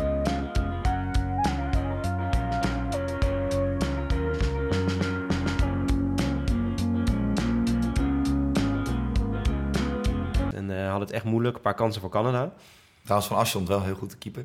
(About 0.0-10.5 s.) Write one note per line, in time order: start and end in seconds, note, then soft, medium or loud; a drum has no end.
0.00 0.44 C#2 medium
0.00 0.24 C#3 soft
0.00 0.24 G#3 medium
0.00 0.24 B3 medium
0.00 0.25 F4 medium
0.00 0.27 D#5 medium
0.25 0.41 C#3 medium
0.25 0.42 G#3 medium
0.25 0.41 B3 medium
0.25 0.39 F4 medium
0.25 0.71 F5 loud
0.25 snare loud
0.25 closed hi-hat medium
0.41 0.54 G#3 soft
0.41 0.55 B3 soft
0.41 0.55 F4 soft
0.55 0.79 F1 medium
0.55 0.71 C#3 soft
0.55 0.71 G#3 medium
0.55 0.70 B3 medium
0.55 0.69 F4 medium
0.55 kick medium
0.55 closed hi-hat medium
0.70 0.83 G#3 soft
0.70 0.84 B3 soft
0.70 0.84 F4 medium
0.84 1.09 F#1 medium
0.84 1.43 F#3 medium
0.84 1.44 C#4 medium
0.84 1.45 A#4 medium
0.84 1.39 F#5 loud
0.84 kick medium
0.84 closed hi-hat medium
1.14 1.39 F#1 medium
1.14 kick medium
1.14 closed hi-hat medium
1.38 1.49 G#5 medium
1.44 1.68 C#2 medium
1.44 1.60 F#3 medium
1.44 1.61 C#4 medium
1.44 1.61 F4 medium
1.44 1.59 A#4 medium
1.44 snare loud
1.44 closed hi-hat medium
1.48 1.59 F#5 medium
1.57 1.74 A#4 soft
1.57 1.68 F5 medium
1.62 1.73 C#4 soft
1.62 1.75 F4 soft
1.66 1.76 F#5 medium
1.73 1.97 F#1 medium
1.73 1.90 F#3 medium
1.73 1.91 C#4 medium
1.73 1.90 F4 medium
1.73 1.89 A#4 medium
1.73 2.05 D#5 medium
1.73 kick medium
1.73 closed hi-hat medium
1.91 2.19 C#4 soft
1.91 2.19 F4 soft
1.91 2.17 A#4 soft
2.04 2.27 F#2 loud
2.04 2.95 F5 loud
2.04 closed hi-hat medium
2.19 2.32 C#4 soft
2.19 2.32 F4 soft
2.19 2.33 A#4 soft
2.31 2.57 A#1 medium
2.31 2.60 F#3 medium
2.31 2.60 C#4 medium
2.31 2.61 F4 soft
2.31 2.61 A#4 medium
2.31 kick medium
2.31 closed hi-hat medium
2.51 snare soft
2.61 2.93 A#1 medium
2.61 2.90 F#3 medium
2.61 2.91 C#4 medium
2.61 2.92 F4 medium
2.61 2.92 A#4 medium
2.61 snare loud
2.61 closed hi-hat medium
2.91 3.17 F1 medium
2.91 3.08 F#3 soft
2.91 3.09 C#4 soft
2.91 3.07 F4 medium
2.91 3.07 A#4 medium
2.91 3.22 C#5 loud
2.91 closed hi-hat medium
3.08 3.20 C#4 soft
3.08 3.21 F4 soft
3.08 3.21 A#4 soft
3.08 closed hi-hat soft
3.22 3.46 F#1 medium
3.22 3.80 F#3 medium
3.22 3.81 C#4 medium
3.22 3.81 F4 medium
3.22 3.81 A#4 medium
3.22 4.08 C#5 loud
3.22 kick medium
3.22 closed hi-hat medium
3.51 3.76 F#1 medium
3.51 closed hi-hat medium
3.80 4.04 C#2 medium
3.80 3.98 F#3 medium
3.80 3.98 C#4 medium
3.80 3.97 F4 medium
3.80 3.96 A#4 medium
3.80 snare loud
3.80 closed hi-hat medium
3.97 4.09 C#4 soft
3.97 4.10 F4 medium
3.97 4.11 A#4 medium
4.10 4.35 D#2 medium
4.10 4.27 F#3 medium
4.10 4.27 C#4 medium
4.10 4.26 F4 medium
4.10 4.39 A#4 medium
4.10 4.25 A#4 medium
4.10 kick medium
4.10 closed hi-hat medium
4.26 4.57 C#4 soft
4.26 4.56 F4 soft
4.26 4.54 A#4 soft
4.40 4.64 C#2 medium
4.40 5.26 A#4 medium
4.40 kick medium
4.40 snare medium
4.55 4.69 C#4 soft
4.55 4.70 F4 soft
4.55 4.70 A#4 soft
4.69 5.18 F#2 medium
4.69 4.98 F#3 soft
4.69 4.98 C#4 medium
4.69 4.99 F4 soft
4.69 4.99 A#4 medium
4.69 snare medium
4.88 snare medium
4.99 5.29 F#3 medium
4.99 5.29 C#4 medium
4.99 5.30 F4 medium
4.99 5.30 A#4 medium
4.99 snare medium
5.30 5.54 F1 medium
5.30 5.46 F#3 medium
5.30 5.46 C#4 medium
5.30 5.45 F4 medium
5.30 5.44 A#4 medium
5.30 snare medium
5.45 5.59 C#4 soft
5.45 5.60 F4 soft
5.45 5.59 A#4 medium
5.45 snare medium
5.59 5.83 F#1 loud
5.59 6.17 F#2 medium
5.59 6.18 F3 medium
5.59 6.18 A#3 medium
5.59 6.19 C#4 medium
5.59 6.52 C#4 loud
5.59 kick medium
5.59 closed hi-hat medium
5.88 6.21 F#1 medium
5.88 kick medium
5.88 closed hi-hat medium
6.18 6.43 C#2 medium
6.18 6.35 F#2 medium
6.18 6.35 F3 medium
6.18 6.35 A#3 medium
6.18 6.34 C#4 medium
6.18 snare loud
6.18 closed hi-hat medium
6.35 6.48 F3 soft
6.35 6.49 A#3 soft
6.35 6.49 C#4 soft
6.48 6.72 F#1 medium
6.48 6.65 F#2 medium
6.48 6.66 F3 medium
6.48 6.65 A#3 medium
6.48 6.79 A#3 medium
6.48 6.63 C#4 medium
6.48 kick medium
6.48 closed hi-hat medium
6.65 6.95 F3 soft
6.65 6.94 A#3 soft
6.65 6.93 C#4 soft
6.78 7.02 F#2 loud
6.78 7.12 A#3 medium
6.78 closed hi-hat medium
6.94 7.07 F3 soft
6.94 7.08 A#3 soft
6.94 7.08 C#4 soft
7.07 7.32 A#1 medium
7.07 7.36 F#2 soft
7.07 7.37 F3 medium
7.07 7.42 G#3 medium
7.07 7.37 A#3 medium
7.07 7.38 C#4 medium
7.07 kick medium
7.07 closed hi-hat medium
7.37 7.62 A#1 medium
7.37 7.65 F#2 medium
7.37 7.66 F3 medium
7.37 7.67 A#3 medium
7.37 7.85 A#3 medium
7.37 7.67 C#4 medium
7.37 snare loud
7.37 closed hi-hat medium
7.66 7.91 B1 medium
7.66 7.83 F#2 medium
7.66 7.84 F3 medium
7.66 7.83 A#3 medium
7.66 7.82 C#4 medium
7.66 closed hi-hat medium
7.82 7.97 F3 soft
7.82 7.97 A#3 soft
7.82 7.97 C#4 soft
7.82 closed hi-hat soft
7.96 8.21 C#2 medium
7.96 8.55 C#3 medium
7.96 8.56 G#3 medium
7.96 8.56 B3 medium
7.96 8.91 C#4 loud
7.96 8.57 F4 medium
7.96 kick medium
7.96 closed hi-hat medium
8.25 8.51 C#2 medium
8.25 closed hi-hat medium
8.55 8.81 G#1 medium
8.55 8.73 C#3 medium
8.55 8.73 G#3 medium
8.55 8.73 B3 medium
8.55 8.71 F4 medium
8.55 snare loud
8.55 closed hi-hat medium
8.73 8.85 G#3 soft
8.73 8.87 B3 soft
8.73 8.86 F4 medium
8.86 9.11 B1 medium
8.86 9.32 C#3 soft
8.86 9.33 G#3 medium
8.86 9.18 A#3 medium
8.86 9.32 B3 medium
8.86 9.31 F4 medium
8.86 closed hi-hat medium
9.16 9.40 G#1 medium
9.16 kick medium
9.16 closed hi-hat medium
9.20 9.52 A#3 loud
9.33 9.45 G#3 soft
9.33 9.45 B3 soft
9.33 9.46 F4 medium
9.45 9.93 C#2 medium
9.45 9.74 C#3 medium
9.45 9.75 G#3 medium
9.45 9.76 B3 medium
9.45 9.76 F4 medium
9.45 kick medium
9.45 closed hi-hat medium
9.51 9.78 G#3 medium
9.74 9.92 C#3 medium
9.74 9.92 G#3 medium
9.74 9.92 B3 medium
9.74 9.91 F4 medium
9.74 snare loud
9.74 closed hi-hat medium
9.80 10.21 B3 medium
9.92 10.05 G#3 soft
9.92 10.06 B3 soft
9.92 10.05 F4 soft
10.04 10.29 F1 medium
10.04 10.22 C#3 medium
10.04 10.22 G#3 medium
10.04 10.22 B3 medium
10.04 10.20 F4 medium
10.04 kick medium
10.04 closed hi-hat medium
10.21 10.35 G#3 soft
10.21 10.35 B3 soft
10.21 10.35 F4 medium
10.34 10.51 F#1 loud
10.34 10.51 F#2 medium
10.34 10.51 F3 medium
10.34 10.51 A#3 medium
10.34 10.51 C#4 medium
10.34 kick medium
10.34 closed hi-hat medium
10.39 10.51 C#4 loud